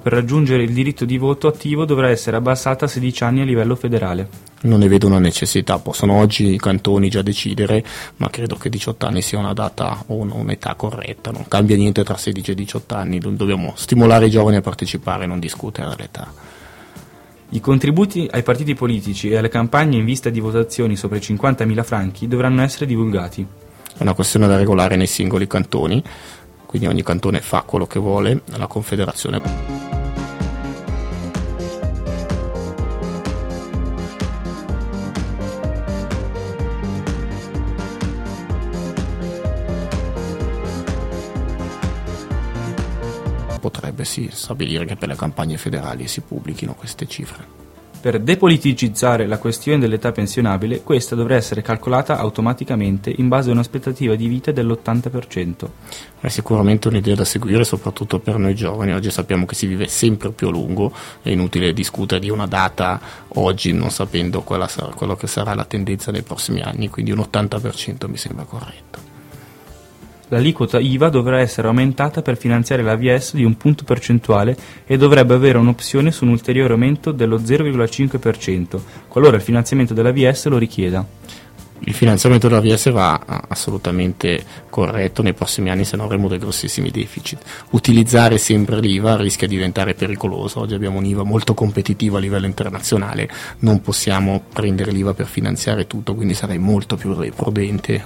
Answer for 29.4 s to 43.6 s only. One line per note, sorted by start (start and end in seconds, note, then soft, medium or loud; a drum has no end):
29.40 30.14 C#3 medium
29.40 30.14 G#3 medium
29.40 30.14 C#4 medium
29.40 30.14 F4 medium
29.40 30.14 G#4 loud
29.40 30.86 G#4 medium
29.40 30.86 C#5 medium
29.40 30.86 F5 medium
29.40 29.89 F5 loud
29.40 30.86 C#6 medium
29.45 29.62 C#2 medium
29.45 29.50 G#4 loud
29.45 kick loud
29.45 snare loud
29.45 closed hi-hat medium
29.57 29.65 C#4 medium
29.57 closed hi-hat soft
29.69 29.77 C#3 medium
29.69 29.74 C#4 loud
29.69 open hi-hat loud
29.81 29.89 C#4 medium
29.81 closed hi-hat medium
29.91 30.10 C#2 medium
29.91 30.04 G#3 medium
29.91 30.59 F5 medium
29.91 kick loud
29.91 closed hi-hat medium
30.04 30.13 C#4 medium
30.04 closed hi-hat soft
30.16 30.49 C#3 loud
30.16 30.25 C#3 loud
30.16 30.49 G#3 medium
30.16 30.49 C#4 medium
30.16 30.49 F4 medium
30.16 30.28 G4 medium
30.16 30.49 A#4 loud
30.16 snare medium
30.16 open hi-hat loud
30.28 30.40 C#5 medium
30.28 closed hi-hat medium
30.40 30.49 C#2 medium
30.40 30.52 C#4 medium
30.40 kick loud
30.40 snare loud
30.40 closed hi-hat medium
30.52 30.85 C#3 medium
30.52 30.85 G#3 medium
30.52 30.60 C4 loud
30.52 30.85 C#4 medium
30.52 30.85 F4 medium
30.52 30.85 A#4 medium
30.52 closed hi-hat soft
30.64 30.73 C#3 medium
30.64 30.72 C#4 medium
30.64 open hi-hat medium
30.76 30.81 C#5 loud
30.76 closed hi-hat medium
30.87 30.96 F1 medium
30.87 34.65 F3 medium
30.87 32.04 G#3 medium
30.87 34.65 G#3 medium
30.87 32.04 C4 medium
30.87 34.65 C4 medium
30.87 32.04 F4 medium
30.87 30.93 F4 medium
30.87 32.04 G#4 loud
30.87 34.65 G#4 medium
30.87 32.76 C5 medium
30.87 kick loud
30.87 closed hi-hat medium
30.87 crash medium
30.99 31.05 F4 medium
30.99 closed hi-hat soft
31.11 31.29 F2 loud
31.11 31.17 G4 medium
31.11 open hi-hat loud
31.24 31.32 C4 loud
31.24 closed hi-hat medium
31.35 31.53 F1 loud
31.35 31.40 C5 loud
31.35 kick loud
31.35 snare loud
31.35 clap loud
31.35 closed hi-hat medium
31.48 31.56 F4 medium
31.48 closed hi-hat soft
31.58 31.68 F2 medium
31.58 31.64 F4 loud
31.58 31.81 C5 loud
31.58 open hi-hat loud
31.71 31.79 F4 medium
31.71 closed hi-hat medium
31.82 32.00 F1 medium
31.82 31.94 C4 medium
31.82 31.87 D#5 loud
31.82 kick loud
31.82 closed hi-hat medium
31.95 32.03 F4 medium
31.95 closed hi-hat soft
32.06 32.24 F2 medium
32.06 32.76 G#3 medium
32.06 32.76 C4 medium
32.06 32.15 F4 medium
32.06 32.76 F4 medium
32.06 32.76 G#4 medium
32.06 32.31 D5 loud
32.06 kick medium
32.06 open hi-hat loud
32.18 32.24 G#4 medium
32.18 closed hi-hat medium
32.29 32.48 F1 loud
32.29 32.55 C5 loud
32.29 32.36 C5 loud
32.29 kick loud
32.29 snare loud
32.29 clap loud
32.29 closed hi-hat medium
32.43 32.48 F3 medium
32.43 closed hi-hat soft
32.53 32.72 F2 medium
32.53 32.60 F4 loud
32.53 33.03 A#4 loud
32.53 open hi-hat loud
32.66 32.75 D#4 medium
32.66 closed hi-hat medium
32.78 32.87 F1 loud
32.78 33.95 G#3 medium
32.78 33.95 C4 medium
32.78 33.95 F4 medium
32.78 32.83 F4 medium
32.78 33.95 G#4 loud
32.78 34.67 D5 medium
32.78 kick loud
32.78 closed hi-hat medium
32.90 32.95 F4 medium
32.90 closed hi-hat soft
33.01 33.19 F2 loud
33.01 33.07 G4 medium
33.01 33.26 G#4 medium
33.01 open hi-hat loud
33.14 33.22 C4 loud
33.14 closed hi-hat medium
33.25 33.43 F1 loud
33.25 34.40 C5 medium
33.25 33.31 C5 loud
33.25 kick loud
33.25 snare loud
33.25 clap loud
33.25 closed hi-hat medium
33.37 33.46 F4 medium
33.37 closed hi-hat soft
33.50 33.58 F2 medium
33.50 33.55 F4 loud
33.50 open hi-hat loud
33.62 33.70 F4 medium
33.62 closed hi-hat medium
33.73 33.91 F1 loud
33.73 33.85 C4 medium
33.73 kick loud
33.73 closed hi-hat medium
33.85 33.94 F4 medium
33.85 closed hi-hat medium
33.97 34.06 F2 loud
33.97 34.66 G#3 loud
33.97 34.66 C4 medium
33.97 34.06 F4 medium
33.97 34.66 F4 medium
33.97 34.66 G#4 loud
33.97 open hi-hat loud
34.10 34.14 G#4 medium
34.10 closed hi-hat medium
34.21 34.30 F1 medium
34.21 34.26 C5 loud
34.21 kick loud
34.21 snare loud
34.21 clap medium
34.21 closed hi-hat medium
34.33 34.38 F3 medium
34.33 closed hi-hat soft
34.45 34.54 F2 medium
34.45 34.50 F4 loud
34.45 open hi-hat medium
34.57 34.65 D#4 medium
34.57 closed hi-hat medium
34.69 34.77 G1 loud
34.69 35.85 G2 medium
34.69 38.46 D3 medium
34.69 38.46 G3 medium
34.69 34.74 G3 medium
34.69 38.46 A#3 medium
34.69 35.85 A#3 medium
34.69 35.85 D4 medium
34.69 36.57 G4 medium
34.69 35.85 G4 medium
34.69 38.46 A#4 loud
34.69 35.85 A#4 medium
34.69 kick loud
34.69 closed hi-hat medium
34.81 34.86 G3 medium
34.81 closed hi-hat soft
34.93 35.10 G2 loud
34.93 34.98 G3 medium
34.93 open hi-hat loud
35.05 35.13 D3 loud
35.05 closed hi-hat medium
35.16 35.33 G1 medium
35.16 35.21 D4 loud
35.16 kick loud
35.16 snare loud
35.16 clap loud
35.16 closed hi-hat medium
35.28 35.37 G3 medium
35.28 closed hi-hat medium
35.39 35.49 G2 medium
35.39 35.45 G3 loud
35.39 35.64 C5 loud
35.39 open hi-hat loud
35.52 35.61 G3 medium
35.52 closed hi-hat medium
35.63 35.81 G1 medium
35.63 35.75 D3 medium
35.63 35.88 D#5 loud
35.63 kick loud
35.63 closed hi-hat medium
35.75 35.84 G3 medium
35.75 closed hi-hat medium
35.87 36.05 G2 medium
35.87 36.56 G2 medium
35.87 35.96 G3 medium
35.87 36.56 A#3 medium
35.87 36.56 D4 medium
35.87 36.56 G4 medium
35.87 36.56 A#4 medium
35.87 36.12 D5 loud
35.87 kick medium
35.87 open hi-hat loud
35.99 36.05 A#3 medium
35.99 closed hi-hat medium
36.10 36.29 G1 loud
36.10 36.17 D4 loud
36.10 36.16 C5 loud
36.10 kick loud
36.10 snare loud
36.10 clap loud
36.10 closed hi-hat medium
36.24 36.29 G2 medium
36.24 closed hi-hat soft
36.34 36.53 G2 medium
36.34 36.40 G3 loud
36.34 36.79 A#4 loud
36.34 open hi-hat loud
36.47 36.56 F3 medium
36.47 closed hi-hat medium
36.59 36.68 G1 medium
36.59 37.76 G2 medium
36.59 36.64 G3 medium
36.59 37.76 A#3 medium
36.59 37.76 D4 medium
36.59 40.36 F4 medium
36.59 37.75 G4 medium
36.59 37.76 A#4 loud
36.59 kick loud
36.59 closed hi-hat medium
36.71 36.76 G3 medium
36.71 closed hi-hat soft
36.82 37.00 G2 loud
36.82 36.88 G3 medium
36.82 37.05 G#4 medium
36.82 open hi-hat medium
36.95 37.03 D3 loud
36.95 closed hi-hat medium
37.06 37.24 G1 loud
37.06 37.12 D4 loud
37.06 38.21 A#4 medium
37.06 kick loud
37.06 snare loud
37.06 clap loud
37.06 closed hi-hat medium
37.19 37.27 G3 medium
37.19 closed hi-hat medium
37.31 37.39 G2 medium
37.31 37.36 G3 loud
37.31 open hi-hat loud
37.43 37.51 G3 medium
37.43 closed hi-hat medium
37.54 37.72 G1 medium
37.54 37.66 D3 medium
37.54 kick loud
37.54 closed hi-hat medium
37.67 37.75 G3 medium
37.67 closed hi-hat soft
37.78 37.87 G2 loud
37.78 38.47 G2 loud
37.78 37.87 G3 medium
37.78 38.47 A#3 medium
37.78 38.47 D4 medium
37.78 38.47 G4 medium
37.78 38.47 A#4 loud
37.78 snare medium
37.78 open hi-hat loud
37.90 37.95 A#3 medium
37.90 closed hi-hat medium
38.02 38.11 G1 medium
38.02 38.07 D4 loud
38.02 kick loud
38.02 snare loud
38.02 clap loud
38.02 closed hi-hat medium
38.14 38.19 G2 medium
38.14 closed hi-hat soft
38.25 38.35 G2 medium
38.25 38.31 G3 loud
38.25 open hi-hat loud
38.37 38.46 F3 medium
38.37 closed hi-hat medium
38.50 38.58 F1 loud
38.50 42.27 C3 medium
38.50 43.57 F3 medium
38.50 42.27 G#3 medium
38.50 39.66 G#3 medium
38.50 39.66 C4 medium
38.50 38.55 F4 medium
38.50 39.66 F4 medium
38.50 42.27 G#4 medium
38.50 39.66 G#4 loud
38.50 kick loud
38.50 closed hi-hat medium
38.62 38.67 F4 medium
38.62 closed hi-hat soft
38.73 38.91 F2 loud
38.73 38.79 G4 medium
38.73 open hi-hat loud
38.85 38.94 C4 loud
38.85 closed hi-hat medium
38.97 39.14 F1 loud
38.97 39.02 C5 loud
38.97 kick loud
38.97 snare loud
38.97 clap loud
38.97 closed hi-hat medium
39.09 39.18 F4 medium
39.09 closed hi-hat medium
39.20 39.30 F2 medium
39.20 39.26 F4 loud
39.20 39.45 C5 loud
39.20 open hi-hat loud
39.33 39.41 F4 medium
39.33 closed hi-hat medium
39.44 39.62 F1 medium
39.44 39.56 C4 medium
39.44 39.69 D#5 loud
39.44 kick loud
39.44 closed hi-hat medium
39.56 39.65 F4 medium
39.56 closed hi-hat soft
39.68 39.86 F2 medium
39.68 40.37 G#3 medium
39.68 40.37 C4 medium
39.68 39.77 F4 medium
39.68 40.37 F4 medium
39.68 40.37 G#4 medium
39.68 39.93 D5 loud
39.68 kick medium
39.68 open hi-hat loud
39.81 39.86 G#4 medium
39.81 closed hi-hat medium
39.91 40.10 F1 loud
39.91 40.17 C5 loud
39.91 39.98 C5 loud
39.91 kick loud
39.91 snare loud
39.91 clap loud
39.91 closed hi-hat medium
40.04 40.09 F3 medium
40.04 closed hi-hat soft
40.15 40.33 F2 medium
40.15 40.21 F4 loud
40.15 40.65 A#4 loud
40.15 open hi-hat loud
40.28 40.37 D#4 medium
40.28 closed hi-hat medium
40.40 40.49 F1 loud
40.40 41.56 G#3 loud
40.40 41.57 C4 medium
40.40 42.29 D#4 medium
40.40 40.45 F4 medium
40.40 41.56 F4 medium
40.40 41.56 G#4 loud
40.40 kick loud
40.40 closed hi-hat medium
40.52 40.57 F4 medium
40.52 closed hi-hat soft
40.63 40.81 F2 loud
40.63 40.69 G4 medium
40.63 40.68 G#4 medium
40.63 open hi-hat loud
40.76 40.84 C4 loud
40.76 closed hi-hat medium
40.87 41.05 F1 loud
40.87 42.02 C5 medium
40.87 40.93 C5 loud
40.87 kick loud
40.87 snare loud
40.87 clap medium
40.87 closed hi-hat medium
41.00 41.08 F4 medium
41.00 closed hi-hat soft
41.12 41.20 F2 medium
41.12 41.17 F4 loud
41.12 open hi-hat loud
41.24 41.32 F4 medium
41.24 closed hi-hat medium
41.35 41.53 F1 medium
41.35 41.47 C4 medium
41.35 kick loud
41.35 closed hi-hat medium
41.47 41.56 F4 medium
41.47 closed hi-hat soft
41.59 41.68 F2 loud
41.59 42.28 G#3 loud
41.59 42.28 C4 loud
41.59 41.68 F4 medium
41.59 42.28 F4 medium
41.59 42.28 G#4 loud
41.59 open hi-hat loud
41.71 41.76 G#4 medium
41.71 closed hi-hat medium
41.83 41.92 F1 medium
41.83 41.88 C5 loud
41.83 kick loud
41.83 snare loud
41.83 clap loud
41.83 closed hi-hat medium
41.95 42.00 F3 medium
41.95 closed hi-hat soft
42.07 42.15 F2 medium
42.07 42.12 F4 loud
42.07 open hi-hat loud
42.19 42.27 D#4 medium
42.19 closed hi-hat medium
42.31 42.39 A#1 loud
42.31 43.47 A#2 medium
42.31 43.57 D3 medium
42.31 42.36 A#3 medium
42.31 43.57 A#3 medium
42.31 43.47 D4 medium
42.31 43.47 F4 medium
42.31 43.57 F4 medium
42.31 43.47 A#4 medium
42.31 43.57 A#4 loud
42.31 43.47 D5 loud
42.31 kick loud
42.31 closed hi-hat medium
42.43 42.48 A#3 medium
42.43 closed hi-hat soft
42.55 42.72 A#2 loud
42.55 42.59 C4 medium
42.55 open hi-hat loud
42.66 42.75 F3 loud
42.66 closed hi-hat medium
42.78 42.95 A#1 loud
42.78 42.83 F4 loud
42.78 kick loud
42.78 snare loud
42.78 clap loud
42.78 closed hi-hat medium
42.90 42.99 A#3 medium
42.90 closed hi-hat soft
43.01 43.11 A#2 medium
43.01 43.07 A#3 loud
43.01 43.51 A#4 loud
43.01 open hi-hat loud
43.14 43.22 A#3 medium
43.14 closed hi-hat medium
43.26 43.43 A#1 medium
43.26 43.37 F3 medium
43.26 kick loud
43.26 closed hi-hat medium
43.38 43.46 A#3 medium
43.38 closed hi-hat soft
43.48 43.57 A#2 medium
43.48 43.57 A#3 medium
43.48 43.57 D4 medium
43.48 43.57 F4 medium
43.48 43.57 A#4 medium
43.48 43.57 D5 loud
43.48 43.57 D5 medium
43.48 kick medium
43.48 open hi-hat loud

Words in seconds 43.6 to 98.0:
potrebbe sì stabilire che per le campagne federali si pubblichino queste cifre. Per depoliticizzare la questione dell'età pensionabile, questa dovrà essere calcolata automaticamente in base a un'aspettativa di vita dell'80%. È sicuramente un'idea da seguire, soprattutto per noi giovani. Oggi sappiamo che si vive sempre più a lungo, è inutile discutere di una data oggi non sapendo quella quello che sarà la tendenza nei prossimi anni, quindi un 80% mi sembra corretto. L'aliquota IVA dovrà essere aumentata per finanziare l'AVS di un punto percentuale e dovrebbe avere un'opzione su un ulteriore aumento dello 0,5%, qualora il finanziamento dell'AVS lo richieda. Il finanziamento dell'AVS va ah, assolutamente corretto nei prossimi anni, se no avremo dei grossissimi deficit. Utilizzare sempre l'IVA rischia di diventare pericoloso. Oggi abbiamo un'IVA molto competitiva a livello internazionale, non possiamo prendere l'IVA per finanziare tutto, quindi sarei molto più prudente